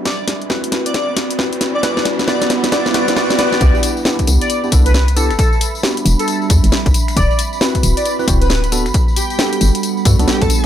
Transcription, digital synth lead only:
X:1
M:4/4
L:1/16
Q:"Swing 16ths" 1/4=135
K:G
V:1 name="Digital synth lead"
d z6 d d z6 d | d z3 d z3 d z d z d z d z | d z6 d z3 B B z A z | A A z4 z A A z6 z |
d z6 d z3 B B z3 | z2 G G G G z6 G A3 |]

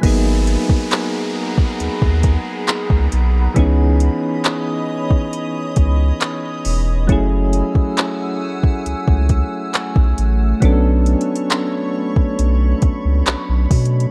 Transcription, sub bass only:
X:1
M:4/4
L:1/16
Q:1/4=68
K:G#phr
V:1 name="Sub bass" clef=bass
G,,,3 z4 z D,, D,,2 z2 C,, B,,,2 | C,,3 z6 z C,,2 z2 E,,,2 | F,,,3 z4 z C,, C,,2 z2 B,,, A,,,2 | B,,,3 z4 z B,,,2 C,, C,, B,,, B,,, B,,2 |]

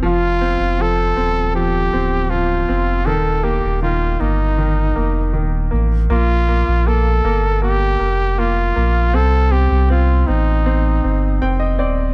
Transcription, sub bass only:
X:1
M:4/4
L:1/16
Q:1/4=79
K:Fmix
V:1 name="Sub bass" clef=bass
F,,,3 F,,,3 E,,,4 D,,,4 F,,,2 | E,,,3 E,,,3 G,,,4 F,,,2 E,,,2 A,,,2 | B,,,3 B,,,3 G,,,4 F,,,4 B,,,2 | C,,3 C,,3 A,,,4 G,,,2 F,,,2 E,,,2 |]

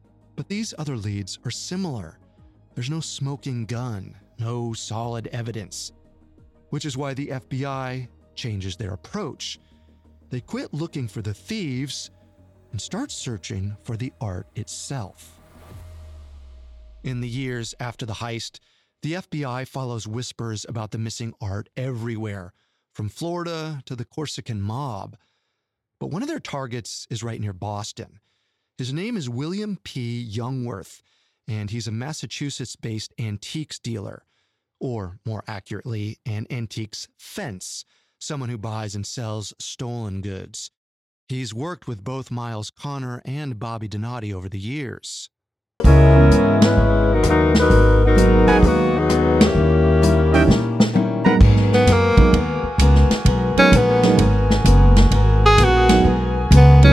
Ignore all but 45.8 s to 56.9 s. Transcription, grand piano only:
X:1
M:4/4
L:1/8
Q:"Swing" 1/4=129
K:G#m
V:1 name="Grand piano"
z [E,G,B,Cd]3 z4 | z2 [F,G,A,B,D]3 z3 | z3 [E,=G,A,CD] z3 [F,^G,A,B,D]- | [F,G,A,B,D]2 z [F,G,A,B,D] z4 |
z [F,G,A,B,D] z [F,G,A,B,D] z4 | z3 [F,G,A,B,D] z3 [F,G,A,B,D] |]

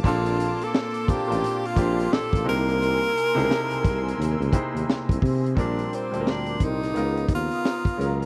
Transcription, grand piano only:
X:1
M:4/4
L:1/16
Q:"Swing 16ths" 1/4=87
K:Cdor
V:1 name="Grand piano"
[B,,B,CDA]4- [B,,B,CDA] z [B,,B,CDA] [B,,B,CDF]3 [B,,B,CDG]4 [C,C^D=E^GB]2- | [C,C^D=E^GB]2 z [C,CDEGAB]6 z [C,CDEGc]4- [C,CDEGc] z | [B,,G,CDB]3 [B,,G,CABd]4- [B,,G,CABd] [_D,_CEFB]4- [D,CEFB] z [D,_G,_DF_AB]2 |]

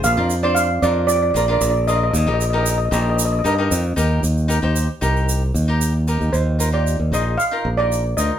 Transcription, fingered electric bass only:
X:1
M:4/4
L:1/16
Q:1/4=114
K:Eb
V:1 name="Fingered electric bass" clef=bass
B,,, F,,4- F,, F,,4 B,,,2 B,,,4 | E,, B,,,4- B,,, B,,,4 G,,2 F,,2 E,,2 | E,,3 E,,2 z C,,4 E,,4- E,, E,, | E,,4- E,, E,, B,,,2 z2 B,,,4 D,, z |]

